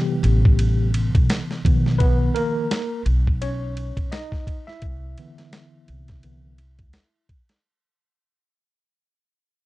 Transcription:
Already playing: C3 E3 G3 B3 G4
0.23 A1, ride
0.45 kick
0.59 ride
0.94 ride
1.15 B1, kick, ride
1.30 snare, hi-hat pedal, ride
1.51 snare
1.65 B1 D#3 F3 B3, kick, ride
1.86 snare
1.98 B3 B4, kick, ride
2.35 A#3 A#4, ride
2.71 snare, hi-hat pedal, ride
3.06 B1, ride
3.27 kick
3.42 C#4 C#5, ride
3.77 ride
3.97 B1, kick, ride
4.12 D#4 D#5, snare, hi-hat pedal, ride
4.32 kick, snare
4.47 kick, ride
4.67 E4 E5, snare
4.82 C2, kick, ride
5.18 D3 E3 B3, ride
5.38 snare, ride
5.53 snare, hi-hat pedal, ride
5.88 C2, ride
6.08 kick, snare, ride
6.23 D3 E3 B3, ride
6.58 ride
6.79 D2, kick, ride
6.93 snare, hi-hat pedal, ride
7.29 kick, ride
7.49 snare, ride

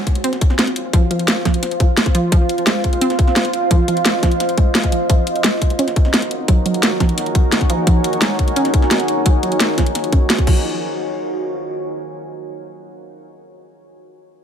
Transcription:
Already playing: F4 C5 F5 G#5
0.07 kick, closed hi-hat
0.15 closed hi-hat
0.24 C4, closed hi-hat
0.33 snare, closed hi-hat
0.41 kick, closed hi-hat
0.50 snare
0.59 C4, snare, closed hi-hat
0.67 snare, closed hi-hat
0.76 closed hi-hat
0.93 F3, kick, closed hi-hat
1.11 F3, closed hi-hat
1.19 closed hi-hat
1.28 snare, closed hi-hat
1.45 F3, kick, snare, closed hi-hat
1.54 closed hi-hat
1.63 snare, closed hi-hat
1.71 closed hi-hat
1.80 F3, kick, closed hi-hat
1.97 snare, closed hi-hat
2.06 kick, snare, closed hi-hat
2.15 F3, closed hi-hat
2.32 F3, kick, closed hi-hat
2.49 closed hi-hat
2.58 closed hi-hat
2.67 G#3 D#5, snare, closed hi-hat
2.84 kick, closed hi-hat
2.93 closed hi-hat
3.01 C4, closed hi-hat
3.10 snare, closed hi-hat
3.19 kick, closed hi-hat
3.27 snare
3.36 C4, snare, closed hi-hat
3.45 snare, closed hi-hat
3.53 closed hi-hat
3.71 F3, kick, closed hi-hat
3.88 F3, closed hi-hat
3.97 closed hi-hat
4.05 snare, closed hi-hat
4.23 F3, kick, snare, closed hi-hat
4.32 closed hi-hat
4.40 snare, closed hi-hat
4.49 closed hi-hat
4.58 G#3, kick, closed hi-hat
4.75 snare, closed hi-hat
4.84 kick, snare, closed hi-hat
4.92 F3, closed hi-hat
5.09 F3 D#4 F#4 A#4, kick, closed hi-hat
5.27 closed hi-hat
5.36 closed hi-hat
5.44 G#3 C#5, snare, closed hi-hat
5.62 kick, closed hi-hat
5.70 closed hi-hat
5.79 C#4, closed hi-hat
5.88 G#5, snare, closed hi-hat
5.96 kick, closed hi-hat
6.05 snare
6.14 C4, snare, closed hi-hat
6.22 snare, closed hi-hat
6.31 closed hi-hat
6.48 F#3, kick, closed hi-hat
6.66 F#3, closed hi-hat
6.74 closed hi-hat
6.83 snare, closed hi-hat
7.00 F3, kick, snare, closed hi-hat
7.09 closed hi-hat
7.18 snare, closed hi-hat
7.26 closed hi-hat
7.35 F3, kick, closed hi-hat
7.52 snare, closed hi-hat
7.61 kick, snare, closed hi-hat
7.70 F3, closed hi-hat
7.87 F3, kick, closed hi-hat
8.04 closed hi-hat
8.13 closed hi-hat
8.22 G#3, snare, closed hi-hat
8.39 kick, closed hi-hat
8.48 closed hi-hat
8.56 C#4, closed hi-hat
8.65 snare, closed hi-hat
8.74 kick, closed hi-hat
8.82 snare
8.91 C4, snare, closed hi-hat
9.00 snare, closed hi-hat
9.08 closed hi-hat
9.26 F#3, kick, closed hi-hat
9.43 F#3, closed hi-hat
9.52 closed hi-hat
9.60 snare, closed hi-hat
9.78 F3, kick, snare, closed hi-hat
9.86 closed hi-hat
9.95 snare, closed hi-hat
10.04 closed hi-hat
10.12 C#4, kick, closed hi-hat
10.30 snare, closed hi-hat
10.38 kick, snare, closed hi-hat
10.47 F3 F4, kick, crash
10.52 C5

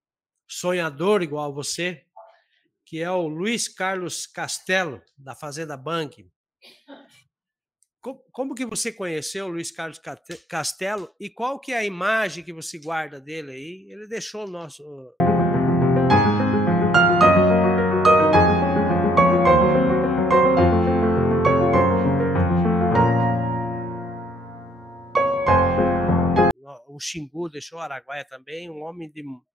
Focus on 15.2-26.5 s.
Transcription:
Already playing: F2 C3 F3 G#3 C4 F4 G#4 F5 G#5
15.26 G#3
15.39 F3
15.54 C3
15.68 F3
15.81 C3
15.96 C4
16.10 G#2 G#4 G#5
16.25 G#3
16.40 C4
16.53 G#3
16.67 F3
16.81 G#3
16.94 F3 F5 F6
17.09 F4
17.21 F#2 D#5 D#6
17.36 F#3
17.50 A#3
17.64 F#4
17.78 A#4
17.91 F#4
18.05 A#4 D#5 D#6
18.20 D#4
18.33 F2 G#4 G#5
18.48 G#3
18.62 C#4
18.76 G#3
18.90 F3
19.04 G#3
19.17 F3 C#5 C#6
19.32 F4
19.45 D#2 C5 C6
19.61 F#3
19.75 C4
19.89 F#4
20.04 C4
20.18 F#3
20.31 F#4 C5 C6
20.45 C4
20.57 F2 F4 F5
20.72 A3
20.87 C4
21.02 A3
21.16 C3
21.31 A3
21.45 C3 C#5 C#6
21.61 F4
21.73 F#2 C5 C6
21.90 A#3
22.05 C#3
22.20 A#4
22.35 F2
22.50 F3
22.65 A3
22.81 F4
22.91 A#2 F3 A#3 C#4
22.95 A#4 A#5
25.15 C#5 C#6
25.47 F1 F2 C5 G#5 C6
25.78 G#3 C4 F4
26.08 F1 F2
26.36 G#3 C4 F4 G#4 G#5

